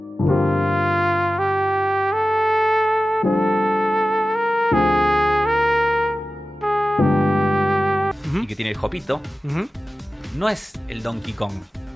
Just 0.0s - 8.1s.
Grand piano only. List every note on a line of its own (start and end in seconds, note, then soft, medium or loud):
0.00 0.21 G#2 soft
0.00 0.23 D#3 soft
0.00 0.24 F#3 soft
0.00 0.25 C4 soft
0.00 0.27 A#4 soft
0.19 4.71 G2 soft
0.19 4.70 D3 soft
0.23 3.21 F3 soft
0.23 4.74 A#3 soft
0.27 3.23 C4 soft
0.27 4.76 G4 soft
3.23 4.70 F3 soft
3.23 4.73 G3 soft
3.23 4.72 C4 soft
3.23 4.74 D4 soft
3.23 4.74 C5 soft
4.71 6.98 D2 soft
4.71 6.97 D3 soft
4.71 6.97 F3 soft
4.71 6.99 C4 soft
4.71 6.99 G#4 medium
6.98 8.11 G2 soft
6.98 8.11 D3 soft
6.98 8.11 F3 soft
6.98 8.11 G#3 soft
6.98 8.11 B3 soft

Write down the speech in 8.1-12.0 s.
y que tiene el jopito. No es el Donkey Kong.